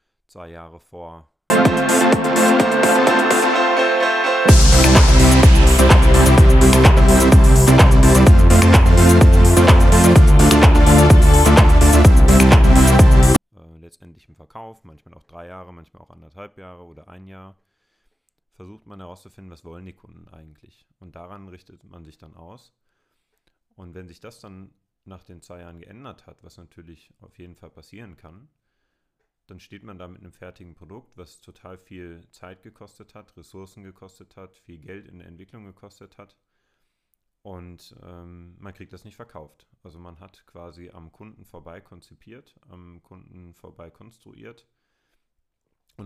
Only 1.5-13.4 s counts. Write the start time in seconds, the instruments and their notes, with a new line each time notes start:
Already playing: analog synth bass F2, supersaw synth A3 C4 F4 C5 F5, grand piano A3 C4 F4 C5, string section A3 C4 F4, riser
1.53 closed hi-hat
1.64 analog synth bass F2, grand piano A3 C4 F4 C5, supersaw synth A3 C4 F4 C5 F5, kick, closed hi-hat
1.77 closed hi-hat
1.89 analog synth bass F2, supersaw synth A3 C4 F4 C5 F5, open hi-hat
2.01 analog synth bass F2, supersaw synth A3 C4 F4 C5 A5, closed hi-hat
2.12 kick, closed hi-hat
2.24 analog synth bass F2, supersaw synth A3 C4 F4 C5 F5, closed hi-hat
2.35 analog synth bass F2, grand piano A3 C4 F4 C5, supersaw synth A3 C4 F4 C5 F5, open hi-hat
2.48 closed hi-hat
2.59 analog synth bass D2, string section D3 D4 F4 A4, grand piano A3 C4 F4 C5, supersaw synth A3 C4 F4 C5 F5, kick, closed hi-hat
2.72 closed hi-hat
2.83 analog synth bass D2, supersaw synth A3 C4 F4 C5 F5, kick, open hi-hat
2.95 analog synth bass D2, supersaw synth A3 C4 F4 C5 A5, closed hi-hat
3.06 analog synth bass D2, grand piano A3 C4 F4 C5, supersaw synth A3 C4 F4 C5 F5, kick, closed hi-hat
3.19 closed hi-hat
3.30 analog synth bass D2, supersaw synth A3 C4 F4 C5 F5, kick, open hi-hat
3.42 analog synth bass D2, supersaw synth A3 C4 F4 C5 A5, closed hi-hat
3.53 grand piano A3 C4 F4 C5
3.77 grand piano A3 C4 F4 C5
4.00 grand piano A3 C4 F4 C5
4.24 grand piano A3 C4 F4 C5
4.49 analog synth bass C2, string section C3 C4 E4 G4, supersaw synth G3 C4 E4 C5 E5, kick, closed hi-hat, crash, downlifter, shaker
4.61 shaker
4.72 analog synth bass C2, supersaw synth G3 C4 E4 C5 E5, open hi-hat
4.84 analog synth bass C2, supersaw synth G3 C4 E4 C5 A5, finger snap, shaker
4.96 kick, clap, closed hi-hat, shaker
5.08 analog synth bass C2, supersaw synth G3 C4 E4 C5 E5, shaker
5.19 analog synth bass C2, supersaw synth G3 C4 E4 C5 E5, open hi-hat
5.31 closed hi-hat, shaker
5.43 analog synth bass C2, supersaw synth G3 C4 E4 C5 A5, kick, closed hi-hat, shaker
5.55 shaker
5.67 open hi-hat
5.79 analog synth bass C2, supersaw synth G3 C4 E4 C5 D5, closed hi-hat, shaker
5.90 analog synth bass C2, supersaw synth G3 C4 E4 C5 D5, kick, clap, closed hi-hat, shaker
6.02 closed hi-hat, shaker
6.14 analog synth bass C2, supersaw synth G3 C4 E4 C5 A5, open hi-hat
6.26 analog synth bass C2, supersaw synth G3 C4 E4 C5 D5, closed hi-hat, shaker
6.38 analog synth bass C2, supersaw synth G3 C4 E4 C5 E5, kick, closed hi-hat, shaker
6.50 shaker
6.61 analog synth bass C2, supersaw synth G3 C4 E4 C5 E5, open hi-hat
6.73 analog synth bass C2, supersaw synth G3 C4 E4 C5 A5, finger snap, shaker
6.85 kick, clap, closed hi-hat, shaker
6.96 analog synth bass C2, supersaw synth G3 C4 E4 C5 E5, clap, shaker
7.08 analog synth bass C2, supersaw synth G3 C4 E4 C5 E5, open hi-hat
7.20 closed hi-hat, shaker
7.32 analog synth bass C2, supersaw synth G3 C4 E4 C5 A5, kick, closed hi-hat, shaker
7.44 open hi-hat, shaker
7.56 open hi-hat
7.67 analog synth bass C2, supersaw synth G3 C4 E4 C5 D5, clap, closed hi-hat, shaker
7.79 analog synth bass C2, supersaw synth G3 C4 E4 C5 D5, kick, clap, closed hi-hat, shaker
7.91 closed hi-hat, shaker
8.03 analog synth bass C2, supersaw synth G3 C4 E4 C5 A5, open hi-hat
8.15 analog synth bass C2, supersaw synth G3 C4 E4 C5 D5, closed hi-hat, shaker
8.27 analog synth bass F2, supersaw synth A3 C4 F4 C5 F5, string section A3 C4 F4, kick, closed hi-hat, shaker
8.39 shaker
8.50 analog synth bass F2, supersaw synth A3 C4 F4 C5 F5, open hi-hat
8.62 analog synth bass F2, supersaw synth A3 C4 F4 C5 A5, finger snap, shaker
8.74 kick, clap, closed hi-hat, shaker
8.86 analog synth bass F2, supersaw synth A3 C4 F4 C5 F5, shaker
8.97 analog synth bass F2, supersaw synth A3 C4 F4 C5 F5, open hi-hat
9.09 closed hi-hat, shaker
9.21 analog synth bass F2, supersaw synth A3 C4 F4 C5 A5, kick, closed hi-hat, shaker
9.33 shaker
9.45 open hi-hat
9.57 analog synth bass F2, supersaw synth A3 C4 F4 C5 D5, closed hi-hat, shaker
9.68 analog synth bass F2, supersaw synth A3 C4 F4 C5 D5, kick, clap, closed hi-hat, shaker
9.80 closed hi-hat, shaker
9.92 analog synth bass F2, supersaw synth A3 C4 F4 C5 A5, open hi-hat
10.04 analog synth bass F2, supersaw synth A3 C4 F4 C5 D5, closed hi-hat, shaker
10.16 analog synth bass D2, string section D3 D4 A4, supersaw synth A3 D4 F4 D5 F5, kick, closed hi-hat, shaker
10.27 closed hi-hat, shaker
10.39 analog synth bass D2, supersaw synth A3 D4 F4 D5 F5, open hi-hat
10.51 analog synth bass D2, supersaw synth A3 D4 F4 D5 A5, finger snap, shaker
10.63 kick, clap, closed hi-hat, shaker
10.75 analog synth bass D2, supersaw synth A3 D4 F4 D5 F5, clap, shaker
10.86 analog synth bass D2, supersaw synth A3 D4 F4 D5 F5, open hi-hat
10.98 closed hi-hat, shaker
11.10 analog synth bass D2, supersaw synth A3 D4 F4 D5 A5, kick, closed hi-hat, shaker
11.22 open hi-hat, shaker
11.34 open hi-hat
11.45 analog synth bass D2, supersaw synth A3 D4 F4 D5 E5, clap, closed hi-hat, shaker
11.57 analog synth bass D2, supersaw synth A3 D4 F4 D5 E5, kick, clap, closed hi-hat, shaker
11.69 closed hi-hat, shaker
11.81 analog synth bass D2, supersaw synth A3 D4 F4 D5 A5, open hi-hat
11.93 analog synth bass D2, supersaw synth A3 D4 F4 D5 E5, closed hi-hat, shaker
12.05 analog synth bass C2, string section C3 C4 E4 G4, supersaw synth G3 C4 E4 C5 E5, kick, closed hi-hat, shaker
12.17 shaker
12.28 analog synth bass C2, supersaw synth G3 C4 E4 C5 E5, open hi-hat
12.40 analog synth bass C2, supersaw synth G3 C4 E4 C5 A5, finger snap, shaker
12.52 kick, clap, closed hi-hat, shaker
12.64 analog synth bass C2, supersaw synth G3 C4 E4 C5 E5, shaker
12.75 analog synth bass C2, supersaw synth G3 C4 E4 C5 E5, open hi-hat
12.87 closed hi-hat, shaker
12.99 analog synth bass C2, supersaw synth G3 C4 E4 C5 A5, kick, closed hi-hat, shaker
13.11 shaker
13.23 open hi-hat